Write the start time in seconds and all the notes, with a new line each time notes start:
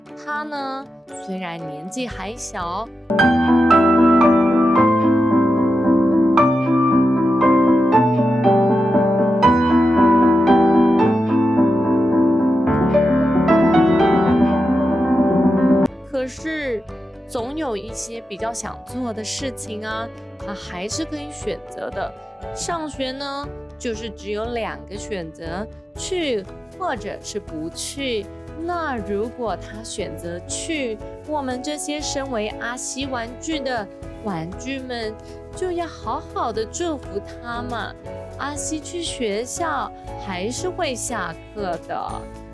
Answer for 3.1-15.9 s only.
Already playing: B2 G3 A3 D4 G4 A4 G5 A5
3.19 E2 G5 G6
3.47 B3 E4
3.70 G3 B3 E4 E5 E6
3.97 B3 E4
4.21 G3 B3 E4 D5 D6
4.51 B3 E4
4.75 A2 C5 C6
5.02 C4 E4
5.30 G3 C4 E4
5.57 C4 E4
5.84 G3 C4 E4
6.11 C4 E4
6.37 C3 D5 D6
6.66 C4 E4
6.91 G3 C4 E4
7.16 C4 E4
7.41 G3 C4 E4 C5 C6
7.66 C4 E4
7.92 B2 A4 A5
8.17 A3 D4
8.44 G3 A3 D4 G4 G5
8.69 A3 D4
8.94 G3 A3 D4
9.18 A3 D4
9.43 E2 B4 B5
9.70 B3 E4
9.96 G3 B3 E4
10.21 B3 E4
10.47 G3 B3 E4 G4 G5
10.74 B3 E4
10.99 A2 A4 A5
11.28 C4 E4
11.57 G3 C4 E4
11.84 C4 E4
12.11 G3 C4 E4
12.39 C4 E4
12.67 D2
12.81 F#3
12.94 D4 D5
13.08 C4
13.21 D4
13.35 F#3
13.48 A3 E4 E5
13.62 F#3
13.74 E3 F#4 F#5
13.88 F#3
13.99 A3 G4 G5
14.13 F#3
14.26 E2
14.40 G3
14.52 D4
14.65 C4
14.79 D4
14.92 G3
15.04 C4
15.18 G3
15.31 F#3
15.44 G3
15.57 C4
15.69 G3
15.83 E2